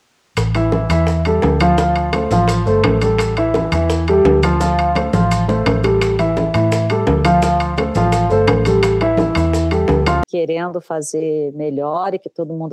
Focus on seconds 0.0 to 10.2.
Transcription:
0.37 A1, high bongo, high conga, high timbale, maracas
0.55 E3 E4 E5, high conga, high timbale, maracas
0.72 E3 E4 E5, high bongo, high conga, low timbale, maracas
0.89 E2 E3 E4 E5, high conga, high timbale, maracas
1.07 high bongo, maracas
1.25 G3 G4 A4, high timbale, maracas
1.42 D2, high bongo, low bongo, high conga, low timbale, maracas
1.60 F3 F4 F5, high conga, high timbale, maracas
1.78 F3 F4 F5, high bongo, high conga, maracas
1.95 high conga, high timbale, maracas
2.13 A3 A4 C5, high bongo, high conga, high timbale, low timbale, maracas
2.31 A1 F3 F4 F5, high bongo, high conga, maracas
2.48 high bongo, high conga, high timbale, maracas
2.66 G1 A3 A4 C5, high bongo, high conga, maracas
2.84 A1, high bongo, low bongo, high conga, high timbale, low timbale, maracas
3.01 G3 G4 A4, high bongo, high timbale, maracas
3.19 high bongo, high conga, high timbale, maracas
3.37 E3 E4 E5, high timbale, maracas
3.54 E3 E4, high bongo, high conga, low timbale, maracas
3.72 E2 E3 E4 E5, high conga, high timbale, maracas
3.90 high bongo, maracas
4.08 G3 G4 A4, high timbale, maracas
4.25 D2, high bongo, low bongo, high conga, low timbale, maracas
4.43 F3 F4 F5, high conga, high timbale, maracas
4.60 F3 F4 F5, high bongo, high conga, maracas
4.78 high conga, high timbale, maracas
4.95 A3 A4 C5, high conga, high timbale, low timbale, maracas
5.13 A1 F3 F4 F5, low bongo, high conga, maracas
5.31 high conga, high timbale, maracas
5.48 A3 A4 C5, low bongo, maracas
5.66 A1, low bongo, high conga, high timbale, low timbale, maracas
5.84 G3 G4 A4, low bongo, high timbale, maracas
6.01 high bongo, high timbale, maracas
6.19 E3 E4 E5, high timbale, maracas
6.36 E3 E4 E5, high bongo, high conga, low timbale, maracas
6.54 A2 E3 E4 E5, high conga, high timbale, maracas
6.72 high bongo, high conga, maracas
6.89 G3 G4 A4, high conga, high timbale, maracas
7.07 D2, high bongo, low bongo, high conga, low timbale, maracas
7.25 F3 F4 F5, high conga, high timbale, maracas
7.42 F3 F4 F5, high bongo, high conga, maracas
7.60 high conga, high timbale, maracas
7.77 A3 A4 C5, high bongo, high conga, high timbale, low timbale, maracas
7.95 A1 F3 F4 F5, high bongo, high conga, maracas
8.12 high bongo, high conga, high timbale, maracas
8.30 G1 A3 A4 C5, high bongo, high conga, maracas
8.48 A1, high bongo, low bongo, high conga, high timbale, low timbale, maracas
8.65 G3 G4 A4, high bongo, high conga, high timbale, maracas
8.83 high bongo, high conga, high timbale, maracas
9.01 E3 E4 E5, high conga, high timbale, maracas
9.17 E3 E4 E5, high bongo, high conga, low timbale, maracas
9.35 E2 E3 E4 E5, high conga, high timbale, maracas
9.53 high bongo, maracas
9.71 G3 G4 A4, high conga, high timbale, maracas
9.88 D2, high bongo, low bongo, high conga, low timbale, maracas
10.06 F3 F4 F5, high conga, high timbale, maracas

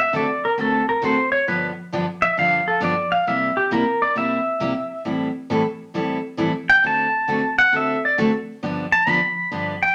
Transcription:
0.00 E5
0.13 D3 A3 C4 F#4 A4 D5
0.45 A#4
0.58 D3 A3 C4 F#4 A4
0.89 A#4
1.02 D3 A3 C4 F#4 A4 C5
1.32 C#5
1.47 G2 D3 F3 B3 D4 G4 B4
1.92 G2 D3 F3 B3 D4 G4
2.22 E5
2.37 G2 D3 F3 B3 D4 G4 F5
2.68 A4
2.80 G2 D3 F3 B3 D4 G4 D5
3.12 F5
3.27 C3 G3 A#3 E4 G4 E5
3.57 G4
3.71 C3 G3 A#3 E4 G4 A#4
4.02 D5
4.15 C3 G3 A#3 E4 G4 E5
4.60 C3 G3 A#3 E4 G4
5.05 A2 E3 G3 C4 E4 A4
5.50 A2 E3 G3 C4 E4 A4
5.94 A2 E3 G3 C4 E4 A4
6.37 A2 E3 G3 C4 E4 A4
6.70 G5
6.84 D3 A3 C4 F#4 A4 A5
7.28 D3 A3 C4 F#4 A4
7.59 F#5
7.72 D3 A3 C4 F#4 A4
7.76 E5
8.05 D5
8.18 D3 A3 C4 F#4 A4
8.63 G2 D3 F3 B3 D4 G4
8.92 A5
9.07 G2 D3 F3 B3 D4 G4 B5
9.52 G2 D3 F3 B3 D4 G4
9.83 G5

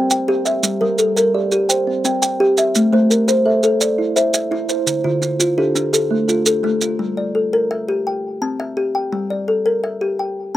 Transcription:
Already playing: C4 G5
0.10 G5, maracas
0.28 G4
0.45 E5, maracas
0.63 G3, maracas
0.81 G3 A#4
0.98 A4, maracas
1.16 A#4, maracas
1.34 G4 D5
1.52 G4, maracas
1.69 C5 G5, maracas
1.87 C4
2.05 C4 G5, maracas
2.22 G5, maracas
2.40 G4
2.57 E5, maracas
2.75 A3, maracas
2.93 A3 C5
3.10 A#4, maracas
3.28 C5, maracas
3.46 A4 E5
3.63 A4, maracas
3.81 D5 E5, maracas
3.98 E4
4.16 C5 E5, maracas
4.34 E5, maracas
4.51 E4
4.69 C5, maracas
4.87 D3, maracas
5.04 D3 F4
5.22 E4, maracas
5.40 F4, maracas
5.58 D4 G4 A4
5.75 D4, maracas
5.93 G4 A4, maracas
6.11 A3
6.28 F4 A4, maracas
6.46 A4, maracas
6.63 A3
6.81 F4, maracas
6.99 G3
7.17 D5
7.35 A4
7.53 A#4
7.71 E5
7.88 G4
8.07 G5
8.42 C4 A5
8.60 E5
8.77 G4
8.95 G5
9.12 G3
9.30 D5
9.48 A4
9.66 A#4
9.84 E5
10.01 G4
10.19 G5

